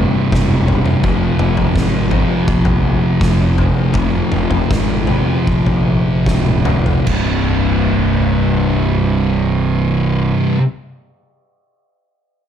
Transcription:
0.00 1.02 C2 medium
0.00 1.03 G2 medium
0.00 1.02 C3 medium
0.32 0.79 E1 medium
0.32 kick loud
0.32 snare medium
0.32 mid tom medium
0.68 floor tom medium
0.86 mid tom medium
1.02 1.27 F1 loud
1.02 2.12 F2 medium
1.02 2.09 C3 medium
1.02 2.09 F3 medium
1.02 kick loud
1.02 floor tom medium
1.39 1.63 F1 medium
1.39 mid tom medium
1.57 floor tom medium
1.76 2.23 G#1 medium
1.76 kick loud
1.76 snare medium
2.10 3.92 F2 medium
2.10 3.92 C3 medium
2.10 3.92 F3 medium
2.10 floor tom medium
2.48 2.95 A#1 loud
2.48 kick loud
2.65 floor tom medium
3.21 3.69 F1 medium
3.21 kick loud
3.21 snare medium
3.58 floor tom medium
3.94 4.20 F1 loud
3.94 5.06 F2 medium
3.94 5.07 C3 medium
3.94 5.07 F3 loud
3.94 kick loud
3.94 floor tom medium
4.32 4.58 F1 medium
4.32 mid tom medium
4.51 floor tom medium
4.51 mid tom medium
4.71 5.20 G#1 medium
4.71 kick loud
4.71 snare medium
5.07 7.06 F2 medium
5.07 7.05 C3 medium
5.07 7.04 F3 medium
5.07 floor tom medium
5.47 5.98 A#1 medium
5.47 kick loud
5.66 floor tom medium
6.26 6.78 C#1 medium
6.26 kick medium
6.26 snare medium
6.46 high tom medium
6.65 mid tom medium
6.86 floor tom medium
7.06 10.31 C1 medium
7.06 10.56 C2 medium
7.06 10.58 G2 loud
7.06 kick loud
7.06 crash medium
7.11 10.61 C3 medium

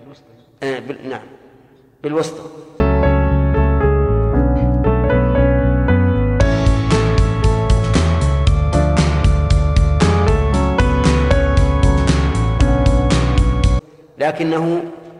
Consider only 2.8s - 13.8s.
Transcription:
2.80 3.00 C#2 medium
2.80 4.30 F#3 medium
2.80 3.04 A3 medium
2.80 3.04 C#4 medium
2.80 3.05 A4 medium
3.03 3.26 C#2 medium
3.03 3.53 C#4 medium
3.03 3.57 C#5 medium
3.31 3.52 C#2 loud
3.54 3.78 C#2 medium
3.54 3.81 A3 soft
3.54 3.79 A4 medium
3.81 4.04 C#2 medium
3.81 4.19 G#3 soft
3.81 4.17 G#4 medium
4.09 4.30 A1 medium
4.33 4.56 B1 medium
4.33 4.68 D3 soft
4.33 4.68 B3 soft
4.33 4.69 C#4 medium
4.61 4.81 B1 medium
4.84 5.07 B1 medium
4.84 5.04 A3 medium
4.84 5.05 A4 medium
5.04 5.11 C#5 medium
5.10 5.33 B1 medium
5.10 5.36 B3 medium
5.10 5.37 B4 medium
5.35 5.59 B1 medium
5.35 6.11 C#4 medium
5.35 6.10 C#5 medium
5.63 5.84 B1 medium
5.88 6.10 F#2 medium
5.88 6.37 B3 medium
5.88 6.42 B4 medium
6.15 6.36 G#1 medium
6.40 6.62 A1 medium
6.40 7.14 E3 medium
6.40 6.92 A3 soft
6.40 6.89 C#4 medium
6.40 10.24 A4 medium
6.40 6.94 C#5 medium
6.40 8.45 C#5 soft
6.40 8.45 E5 medium
6.40 8.45 C#6 medium
6.40 kick loud
6.40 crash medium
6.66 6.88 A1 medium
6.66 kick medium
6.66 closed hi-hat medium
6.91 7.14 A1 medium
6.91 7.41 A3 medium
6.91 7.41 A4 medium
6.91 snare loud
6.91 clap medium
6.91 closed hi-hat medium
7.18 7.39 A1 medium
7.18 kick medium
7.18 closed hi-hat medium
7.43 7.65 A1 medium
7.43 8.18 A3 medium
7.43 8.17 A4 medium
7.43 kick medium
7.43 closed hi-hat medium
7.70 7.91 A1 medium
7.70 kick medium
7.70 closed hi-hat medium
7.83 snare soft
7.94 8.17 E2 medium
7.94 snare loud
7.94 clap medium
7.94 closed hi-hat medium
8.21 8.43 C#2 medium
8.21 closed hi-hat medium
8.47 8.69 D2 medium
8.47 10.26 D5 medium
8.47 10.26 F5 medium
8.47 10.26 D6 medium
8.47 kick medium
8.47 closed hi-hat medium
8.72 8.94 D2 medium
8.72 9.07 F3 medium
8.72 9.08 A3 soft
8.72 9.08 D4 medium
8.72 closed hi-hat medium
8.97 9.20 D2 medium
8.97 snare medium
8.97 clap medium
8.97 closed hi-hat medium
9.24 9.46 D2 medium
9.24 kick medium
9.24 closed hi-hat medium
9.50 9.72 D2 medium
9.50 kick medium
9.50 closed hi-hat medium
9.76 9.98 D2 medium
9.76 kick medium
9.76 closed hi-hat medium
10.01 10.24 F2 medium
10.01 10.27 G#3 medium
10.01 10.28 G#4 medium
10.01 snare loud
10.01 clap medium
10.01 closed hi-hat medium
10.26 10.70 C#2 medium
10.26 10.51 A3 medium
10.26 10.81 A4 medium
10.26 12.58 A4 medium
10.26 12.58 C#5 medium
10.26 12.58 F#5 medium
10.26 12.58 C#6 medium
10.26 kick medium
10.26 closed hi-hat medium
10.52 10.87 F#3 medium
10.52 10.88 A3 soft
10.52 10.88 C#4 medium
10.52 closed hi-hat medium
10.78 11.01 C#2 medium
10.78 11.28 B3 medium
10.78 11.32 B4 loud
10.78 kick medium
10.78 closed hi-hat medium
11.05 11.27 C#2 medium
11.05 snare loud
11.05 clap medium
11.05 closed hi-hat medium
11.31 11.52 C#2 medium
11.31 11.81 C#4 medium
11.31 12.30 C#5 loud
11.31 kick medium
11.31 closed hi-hat medium
11.57 11.78 C#2 medium
11.57 kick medium
11.57 closed hi-hat medium
11.82 12.04 C#2 medium
11.82 12.06 F#3 soft
11.82 12.06 A3 soft
11.82 12.06 C#4 soft
11.82 kick medium
11.82 closed hi-hat medium
11.97 snare soft
12.08 12.30 C#2 medium
12.08 snare loud
12.08 clap medium
12.08 closed hi-hat medium
12.35 12.56 A1 medium
12.35 closed hi-hat medium
12.59 12.82 B1 loud
12.59 13.79 D3 medium
12.59 13.79 B3 medium
12.59 13.79 C#4 medium
12.59 13.79 B4 medium
12.59 13.79 C#5 medium
12.59 13.79 F#5 medium
12.59 13.79 C#6 medium
12.59 kick loud
12.59 closed hi-hat medium
12.86 13.07 B1 medium
12.86 kick medium
12.86 closed hi-hat medium
13.11 13.33 B1 medium
13.11 snare loud
13.11 clap medium
13.11 closed hi-hat medium
13.38 13.59 B1 medium
13.38 kick medium
13.38 closed hi-hat medium
13.64 13.79 B1 medium
13.64 kick medium
13.64 closed hi-hat medium

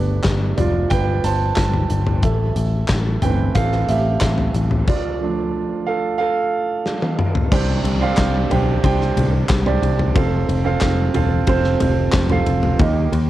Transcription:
0.00 0.19 G1 medium
0.00 2.25 G3 soft
0.00 2.25 A3 soft
0.00 2.25 B3 medium
0.00 0.54 D4 medium
0.00 0.53 B4 medium
0.23 0.52 G1 medium
0.23 kick medium
0.23 snare loud
0.23 clap medium
0.23 closed hi-hat medium
0.57 0.85 F1 medium
0.57 0.89 F4 medium
0.57 0.92 D5 medium
0.57 closed hi-hat medium
0.57 floor tom medium
0.90 1.18 G1 medium
0.90 1.22 B4 medium
0.90 1.24 G5 loud
0.90 kick medium
0.90 closed hi-hat medium
1.24 1.51 G1 medium
1.24 1.87 C5 medium
1.24 1.86 A5 medium
1.24 closed hi-hat medium
1.56 1.84 G1 medium
1.56 kick loud
1.56 snare loud
1.56 clap medium
1.56 closed hi-hat medium
1.74 floor tom medium
1.90 2.23 G1 medium
1.90 closed hi-hat medium
2.07 floor tom medium
2.23 2.50 A1 medium
2.23 3.19 A4 medium
2.23 3.25 E5 medium
2.23 kick loud
2.23 closed hi-hat medium
2.56 2.83 A1 medium
2.56 closed hi-hat medium
2.88 3.16 A1 medium
2.88 kick medium
2.88 snare medium
2.88 clap medium
2.88 closed hi-hat medium
3.22 3.49 G1 medium
3.22 3.66 E3 medium
3.22 3.67 A3 soft
3.22 3.67 C4 medium
3.22 3.54 B4 medium
3.22 3.56 G5 medium
3.22 closed hi-hat medium
3.22 floor tom medium
3.55 3.82 A1 medium
3.55 3.87 A4 medium
3.55 3.86 F5 medium
3.55 kick medium
3.55 closed hi-hat medium
3.72 snare soft
3.89 4.16 A1 medium
3.89 4.52 G4 medium
3.89 4.50 E5 medium
3.89 closed hi-hat medium
4.21 4.49 A1 medium
4.21 kick loud
4.21 snare loud
4.21 clap medium
4.21 closed hi-hat medium
4.38 floor tom medium
4.54 4.81 A1 medium
4.54 closed hi-hat medium
4.71 floor tom medium
4.87 5.83 F4 medium
4.87 5.90 D5 medium
4.87 kick loud
4.87 crash medium
5.21 6.16 F3 soft
5.21 6.16 A3 soft
5.21 6.16 D4 medium
5.87 5.95 A4 medium
5.87 5.94 F5 medium
6.18 6.82 A4 medium
6.18 6.81 F5 loud
6.86 snare medium
7.02 high tom medium
7.19 mid tom medium
7.35 floor tom medium
7.51 7.79 C2 loud
7.51 8.47 C3 medium
7.51 7.97 D4 medium
7.51 7.97 G4 medium
7.51 7.97 C5 medium
7.51 7.98 G5 medium
7.51 kick loud
7.51 crash loud
7.51 downlifter medium
7.84 8.11 C2 medium
7.84 ride medium
8.00 8.46 D4 medium
8.00 8.47 G4 medium
8.00 8.47 C5 medium
8.00 8.47 F5 loud
8.17 8.45 C2 medium
8.17 kick medium
8.17 snare loud
8.17 clap medium
8.17 ride medium
8.50 8.77 B1 medium
8.50 8.81 D4 medium
8.50 8.81 G4 medium
8.50 8.81 C5 medium
8.50 8.82 G5 medium
8.50 floor tom medium
8.50 ride medium
8.83 9.11 C2 medium
8.83 9.59 D4 medium
8.83 9.59 G4 medium
8.83 9.60 C5 medium
8.83 9.60 G5 loud
8.83 kick loud
8.83 ride medium
9.01 snare soft
9.17 9.44 C2 medium
9.17 floor tom medium
9.17 ride medium
9.49 9.77 C2 loud
9.49 kick loud
9.49 snare loud
9.49 clap medium
9.49 ride medium
9.65 10.11 D4 medium
9.65 10.11 G4 medium
9.65 10.12 C5 medium
9.65 10.12 D5 medium
9.65 floor tom medium
9.82 10.09 C2 medium
9.82 ride medium
9.99 floor tom medium
10.14 10.43 F1 loud
10.14 10.60 C4 medium
10.14 10.61 F4 medium
10.14 10.61 A4 medium
10.14 10.62 F5 medium
10.14 kick loud
10.14 ride medium
10.49 10.76 F1 medium
10.49 ride medium
10.64 11.10 C4 medium
10.64 11.10 F4 medium
10.64 11.11 A4 medium
10.64 11.11 F5 loud
10.81 11.09 F1 loud
10.81 kick medium
10.81 snare loud
10.81 clap medium
10.81 ride medium
11.14 11.42 E1 medium
11.14 11.44 C4 medium
11.14 11.45 F4 medium
11.14 11.45 A4 medium
11.14 11.46 F5 loud
11.14 floor tom medium
11.14 ride medium
11.47 11.75 F1 loud
11.47 12.23 C4 loud
11.47 12.24 F4 medium
11.47 12.24 A4 medium
11.47 12.24 C5 loud
11.47 kick loud
11.47 ride medium
11.64 snare soft
11.80 12.08 F1 medium
11.80 floor tom medium
11.80 ride medium
12.13 12.40 F1 medium
12.13 kick loud
12.13 snare loud
12.13 clap medium
12.13 ride medium
12.29 12.76 C4 medium
12.29 12.76 F4 medium
12.29 12.76 A4 medium
12.29 12.76 F5 medium
12.29 floor tom medium
12.29 ride soft
12.46 12.74 F1 medium
12.46 ride medium
12.63 floor tom medium
12.79 13.06 D#2 loud
12.79 13.29 D#3 medium
12.79 13.25 A#3 medium
12.79 13.25 D#4 medium
12.79 13.25 G4 medium
12.79 13.26 D#5 loud
12.79 kick loud
12.79 ride medium
13.12 13.29 D#2 medium
13.12 ride medium

